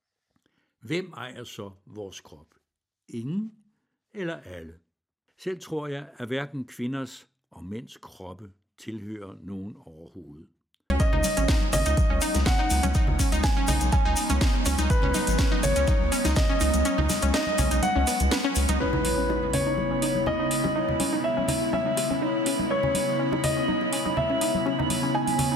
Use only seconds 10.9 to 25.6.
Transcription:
11.00 F#3 G#3 B3 C#4 D#5, kick, closed hi-hat, shaker
11.13 C#2 D#4, low conga
11.24 open hi-hat, high conga, shaker
11.37 G#1 C#4, closed hi-hat, shaker
11.48 D#4, kick, snare, closed hi-hat, shaker
11.61 high conga
11.73 G#1 C#4 D#5, open hi-hat, low conga, shaker
11.86 C#2 D#4, closed hi-hat, shaker
11.97 kick, closed hi-hat, high conga, shaker
12.10 C#2 C#4
12.21 D#4, open hi-hat, shaker
12.34 C#2, snare, closed hi-hat, high conga, shaker
12.45 C#4 F#5, kick, snare, closed hi-hat, low conga, shaker
12.59 D#4
12.70 C#2, open hi-hat, shaker
12.83 C#2 C#4, closed hi-hat, high conga, shaker
12.94 D#4, kick, closed hi-hat, shaker
13.07 C#2, low conga
13.19 C#4, kick, open hi-hat, high conga, shaker
13.32 C#2 D#4, closed hi-hat, shaker
13.43 G#5, kick, snare, closed hi-hat, shaker
13.57 C#4, high conga
13.68 B1 D#4, open hi-hat, low conga, shaker
13.81 B1, closed hi-hat, shaker
13.92 C#4 G#5, kick, closed hi-hat, high conga, shaker
14.05 C#2 D#4
14.16 open hi-hat, shaker
14.29 C#2 C#4, closed hi-hat, high conga, shaker
14.41 D#4, kick, snare, closed hi-hat, shaker
14.66 C#2 C#4, open hi-hat, shaker
14.78 C#2 D#4, closed hi-hat, high conga, shaker
14.90 B4, kick, closed hi-hat, shaker
15.02 C#2 C#4, low conga
15.14 D#4, open hi-hat, high conga, shaker
15.27 G#1, closed hi-hat, shaker
15.38 C#4, kick, snare, closed hi-hat, shaker
15.52 D#4, high conga
15.63 G#1 C#5, open hi-hat, low conga, shaker
15.76 C#2 C#4, closed hi-hat, shaker
15.87 D#4, kick, closed hi-hat, high conga, shaker
16.01 C#2
16.12 C#4, open hi-hat, shaker
16.24 C#2 D#4, snare, closed hi-hat, high conga, shaker
16.36 D#5, kick, snare, closed hi-hat, low conga, shaker
16.49 C#4
16.60 C#2 D#4, open hi-hat, shaker
16.74 C#2, closed hi-hat, high conga, shaker
16.85 C#4, closed hi-hat, shaker
16.98 C#2 D#4, low conga
17.09 snare, open hi-hat, high conga, shaker
17.22 C#2 C#4, closed hi-hat, shaker
17.34 D#4 D#5, snare, closed hi-hat, shaker
17.47 high conga
17.58 B1 C#4, open hi-hat, low conga, shaker
17.71 B1 D#4, closed hi-hat, shaker
17.82 F#5, closed hi-hat, high conga, shaker
17.96 C#2 C#4
18.07 B3, open hi-hat, shaker
18.20 C#2, closed hi-hat, high conga, shaker
18.31 B3, snare, closed hi-hat, shaker
18.44 C#4
18.55 C#2, open hi-hat, shaker
18.68 C#2 D#4, closed hi-hat, high conga, shaker
18.80 C#3 G#3 B3 C#4 E4 B4 C#5 B5, impact
18.93 D#4, high bongo, low conga
19.05 open hi-hat, high conga
19.18 C#4
19.29 D#4, high bongo
19.43 high conga
19.53 C#4 C#5, open hi-hat, low conga
19.66 D#4
19.77 high bongo, high conga
19.91 C#4
20.02 D#4, open hi-hat
20.15 high conga
20.26 C#4 D#5, high bongo, low conga
20.40 D#4
20.51 open hi-hat
20.64 C#4, high bongo, high conga
20.75 D#4
20.89 low conga
21.00 C#4, open hi-hat, high conga
21.12 D#4, high bongo
21.24 E5
21.37 C#4, high conga
21.48 D#4, open hi-hat, low conga
21.61 high bongo
21.73 C#4 E5, high conga
21.86 D#4
21.97 open hi-hat, high bongo
22.10 C#4, high conga
22.22 D#4
22.46 C#4, open hi-hat, high bongo
22.59 D#4, high conga
22.70 B3 E4 C#5
22.83 C#4, low conga
22.94 D#4, open hi-hat, high bongo, high conga
23.19 C#4
23.32 D#4, high bongo, high conga
23.44 D#5, open hi-hat, low conga
23.57 C#4
23.68 D#4, high conga
23.81 high bongo
23.93 C#4, open hi-hat
24.06 D#4, high conga
24.17 E5, low conga
24.30 C#4, high bongo
24.41 D#4, open hi-hat
24.54 high conga
24.66 C#4, high bongo
24.79 D#4, low conga
24.90 open hi-hat, high conga
25.03 C#4
25.14 D#4 G#5, high bongo
25.27 open hi-hat, high conga
25.39 C#4, open hi-hat, low conga
25.52 D#4

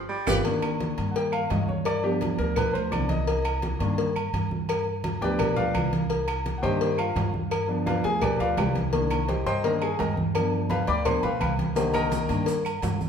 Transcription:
0.09 G3
0.27 G1 F4 G4 B4 D5, cowbell, high conga, high timbale, claves, maracas
0.44 D#3 A#3 D4, cowbell, high conga, low agogo
0.62 cowbell, high conga, low agogo, claves
0.80 cowbell, high conga
0.98 G2, cowbell, low agogo
1.11 F#5
1.16 G5, cowbell, high conga
1.32 F5, high conga, low agogo, claves
1.50 G2 D#5, cowbell, high conga, low timbale, low agogo
1.68 C#5, high conga
1.85 D5, cowbell, high conga, low agogo, claves
2.03 F3 B3 D4 G4, high conga
2.21 cowbell, high conga, low agogo
2.38 D2 A#4, cowbell, high conga
2.56 B4, cowbell, high conga, low conga, low agogo, claves
2.74 D2 C5, high conga, low agogo
2.91 C2 F3 B3 D4 D5, cowbell, high conga, low agogo, claves
3.09 D#5, cowbell, high conga
3.27 cowbell, high conga, low agogo
3.45 cowbell, high conga, low agogo, claves
3.62 cowbell, high conga
3.79 G2 D#3 A#3 D4, cowbell, low agogo
3.98 cowbell, high conga
4.16 high conga, low agogo, claves
4.33 G2, cowbell, high conga, low agogo
4.51 high conga
4.69 cowbell, high conga, low agogo, claves
4.87 high conga
5.04 cowbell, high conga, low agogo
5.21 D2 F3 B3 D4 G4 B4 D5 G5, cowbell, high conga
5.39 cowbell, high conga, low conga, low agogo, claves
5.56 D2 F4 B4 D5 F5, high conga, low conga, low agogo
5.74 C2, cowbell, high conga, low agogo, claves
5.93 cowbell, high conga
6.10 cowbell, high conga, low agogo
6.28 cowbell, high conga, low agogo, claves
6.46 cowbell, high conga
6.58 F#5
6.62 G2 D#3 A#3 D4 G4 C5 D#5 G5, cowbell, low agogo
6.81 cowbell, high conga
6.98 F4 F5, high conga, low agogo, claves
7.16 G2, cowbell, high conga, low timbale, low agogo
7.34 high conga
7.51 cowbell, high conga, low agogo, claves
7.68 F3 B3 D4, high conga
7.86 F4 B4 D5 F5, cowbell, high conga, low agogo
8.04 D2 G#4 G#5, cowbell
8.22 G4 B4 D5 G5, cowbell, high conga, low conga, low agogo, claves
8.40 D2 F4 B4 D5 F5, high conga, low agogo
8.57 C2 G4 B4 D5 G5, cowbell, high conga, low timbale, low agogo, claves
8.75 cowbell, high conga
8.92 D#3 A#3 D4, cowbell, high conga, low agogo
9.10 cowbell, high conga, low agogo, claves
9.28 G4 C5 D#5 G5, cowbell, high conga
9.46 G2 C5 D#5 G5 C6, cowbell, low agogo
9.64 D#3 A#3 D4 A#4 D#5 G5 A#5, cowbell, high conga
9.82 G#4 G#5, high conga, low agogo, claves
9.99 G2 A#4 D#5 G5 A#5, cowbell, high conga, low timbale, low agogo
10.17 high conga
10.35 F3 B3 D4, cowbell, high conga, low agogo, claves
10.53 high conga
10.70 B4 F5 G5 B5, cowbell, high conga, low agogo
10.87 D2 D5 G5 B5 D6, cowbell, high conga
11.05 F3 B3 D4 C5 C6, cowbell, high conga, low conga, low agogo, claves
11.23 D2 B4 F5 G5 B5, high conga, low conga, low agogo
11.40 C2 B4 F5 G5 B5, cowbell, high conga, low agogo, claves
11.59 cowbell, high conga
11.75 D3 D#3 A#3 G4 C5 D#5 G5, cowbell, high conga, low agogo, maracas
11.94 A#4 D#5 G5 A#5, cowbell, high conga, low agogo, claves, maracas
12.12 cowbell, high conga, maracas
12.29 G2 D#3 A#3 D4, cowbell, low agogo, maracas
12.46 cowbell, high conga, maracas
12.65 high conga, low agogo, claves, maracas
12.82 G2, cowbell, high conga, low timbale, low agogo, maracas
13.01 high conga, maracas

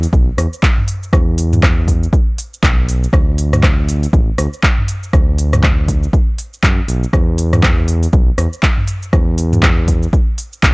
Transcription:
0.03 open hi-hat, shaker
0.13 B1, kick, shaker
0.38 E2, cross-stick, open hi-hat, shaker
0.53 shaker
0.63 kick, clap, shaker
0.78 mid tom
0.88 open hi-hat, shaker
1.03 shaker
1.13 E2, kick, cross-stick, shaker
1.38 open hi-hat, shaker
1.53 mid tom, shaker
1.63 kick, cross-stick, clap, shaker
1.88 kick, open hi-hat, shaker
2.03 shaker
2.13 kick, shaker
2.38 open hi-hat, shaker
2.54 shaker
2.63 B1, kick, clap, open hi-hat, shaker
2.89 open hi-hat, shaker
3.04 shaker
3.13 D2, kick, cross-stick, shaker
3.38 open hi-hat, shaker
3.53 cross-stick, mid tom, shaker
3.63 kick, cross-stick, clap, shaker
3.89 open hi-hat, shaker
4.03 open hi-hat, shaker
4.13 A1, kick, shaker
4.38 D2, cross-stick, open hi-hat, shaker
4.53 shaker
4.63 kick, clap, shaker
4.78 mid tom
4.88 open hi-hat, shaker
5.03 shaker
5.13 D2, kick, cross-stick, shaker
5.38 open hi-hat, shaker
5.53 cross-stick, mid tom, shaker
5.63 kick, cross-stick, clap, shaker
5.88 kick, open hi-hat, shaker
6.03 shaker
6.13 kick, shaker
6.38 open hi-hat, shaker
6.54 shaker
6.63 F#2, kick, clap, open hi-hat, shaker
6.88 B1, open hi-hat, shaker
7.03 shaker
7.13 E2, kick, cross-stick, shaker
7.38 open hi-hat, shaker
7.53 cross-stick, mid tom, shaker
7.63 kick, cross-stick, clap, shaker
7.88 open hi-hat, shaker
8.03 open hi-hat, shaker
8.13 B1, kick, shaker
8.38 E2, cross-stick, open hi-hat, shaker
8.53 shaker
8.63 kick, clap, shaker
8.77 mid tom
8.88 open hi-hat, shaker
9.03 shaker
9.13 E2, kick, cross-stick, shaker
9.38 open hi-hat, shaker
9.53 mid tom, shaker
9.63 kick, cross-stick, clap, shaker
9.88 kick, open hi-hat, shaker
10.03 shaker
10.13 kick, shaker
10.38 open hi-hat, shaker
10.53 shaker
10.63 B1, kick, clap, open hi-hat, shaker

